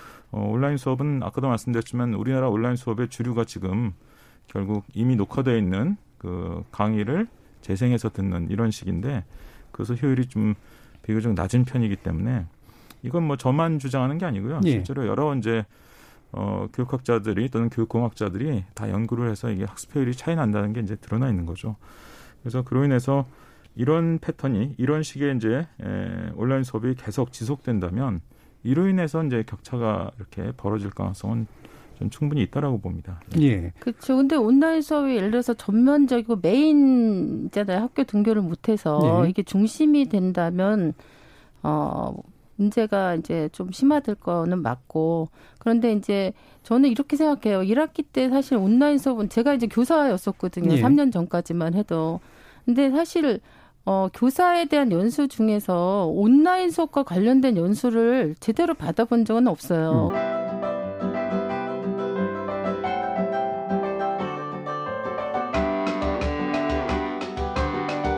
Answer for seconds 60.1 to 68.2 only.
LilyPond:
<<
  \new Staff \with { instrumentName = "Grand piano" } { \time 4/4 \key c \major \tempo 4 = 89 e''8. d''8. e''4. c''8 d''16 e''16 | fis''8 e''4 d''4. c''8 d''16 fis''16 | e''8. d''8. e''4. c''8 d''16 fis''16 | }
  \new Staff \with { instrumentName = "Cavaquinho" } { \time 4/4 \key c \major <g' b' c'' e''>16 <b' c'' e''>16 r16 <b' c'' e''>8 <b' c'' e''>16 <g' b' c'' e''>16 <b' c'' e''>16 <g' b' c'' e''>16 <b' c'' e''>16 r16 <b' c'' e''>8 <b' c'' e''>16 <g' b' c'' e''>16 <b' c'' e''>16 | <a' c'' e'' g''>16 <c'' e'' g''>16 r16 <c'' e'' g''>8 <c'' e'' g''>16 <a' c'' e'' g''>16 <c'' e'' g''>16 <fis' a' c'' d''>16 <a' c'' d''>16 r16 <a' c'' d''>8 <a' c'' d''>16 <fis' a' c'' d''>16 <a' c'' d''>16 | <d' g' b' fis''>16 <g' b' fis''>16 r16 <g' b' fis''>8 <g' b' fis''>16 <d' g' b' fis''>16 <g' b' fis''>16 <d' g' b' fis''>16 <g' b' fis''>16 r16 <g' b' fis''>8 <g' b' fis''>16 <d' g' b' fis''>16 <g' b' fis''>16 | }
  \new Staff \with { instrumentName = "Nylon-string guitar" } { \time 4/4 \key c \major << { <g b e'>8 <g b e'>8 r16 <g b e'>8 <g b e'>8. <g b e'>8 <g e'>8. <g c' e'>16~ | <g c' e'>8 <g c' e'>8. <g c' e'>8. <c' fis' a'>16 r16 <c' fis' a'>8 r16 <c' fis' a'>8 <b fis' a'>16~ | <b fis' a'>8 <b fis' a'>8 r16 <b fis' a'>8. <b fis' a'>8 <b fis' a'>8 r16 <b fis' a'>8 <d' g' bes'>16 | } \\ { c4 g,4 c4 g,4 | a,4 e4 d4 a,4 | g4 d4 g4 d4 | } >> }
  \new Staff \with { instrumentName = "Baritone saxophone" } { \clef bass \time 4/4 \key c \major r1 | r1 | g,4 d4 g,8 r8 g,4 | }
  \new DrumStaff \with { instrumentName = "Drums" } \drummode { \time 4/4 r4 r4 r4 r4 | r4 r4 r4 r4 | <bd cymr ss>8 <cymr ss>16 <bd cymr>16 <bd cymr ss>8 <cymr ss>16 <bd cymr>16 <bd cymr ss>8 <cymr ss>16 <bd cymr>16 <bd cymr ss>8 <cymr ss>16 <bd cymr>16 | }
>>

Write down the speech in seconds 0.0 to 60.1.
어, 온라인 수업은 아까도 말씀드렸지만 우리나라 온라인 수업의 주류가 지금 결국 이미 녹화되어 있는 그 강의를 재생해서 듣는 이런 식인데 그래서 효율이 좀 비교적 낮은 편이기 때문에 이건 뭐 저만 주장하는 게 아니고요. 예. 실제로 여러 이제 어, 교육학자들이 또는 교육공학자들이 다 연구를 해서 이게 학습 효율이 차이 난다는 게 이제 드러나 있는 거죠. 그래서 그로 인해서 이런 패턴이 이런 식의 이제 에, 온라인 수업이 계속 지속된다면 이로 인해서 이제 격차가 이렇게 벌어질 가능성은 좀 충분히 있다라고 봅니다. 예, 그렇죠. 근데 온라인 수업이 예를 들어서 전면적이고 메인 있잖아요. 학교 등교를 못해서 네. 이게 중심이 된다면 어 문제가 이제 좀 심화될 거는 맞고 그런데 이제 저는 이렇게 생각해요. 1학기 때 사실 온라인 수업은 제가 이제 교사였었거든요. 예. 3년 전까지만 해도. 근데 사실 어, 교사에 대한 연수 중에서 온라인 수업과 관련된 연수를 제대로 받아본 적은 없어요.